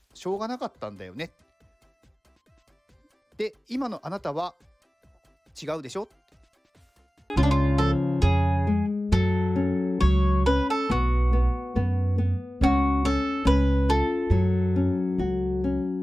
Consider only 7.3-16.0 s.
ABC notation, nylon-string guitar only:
X:1
M:2/4
L:1/8
Q:1/4=69
K:F#m
V:1 name="Nylon-string guitar"
C, ^E, C, G, | F, C F, C | B, B, B, B, | C C C ^E |
F, C F C |]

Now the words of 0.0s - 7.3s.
しょうがなかったんだよね。で今のあなたは違うでしょ。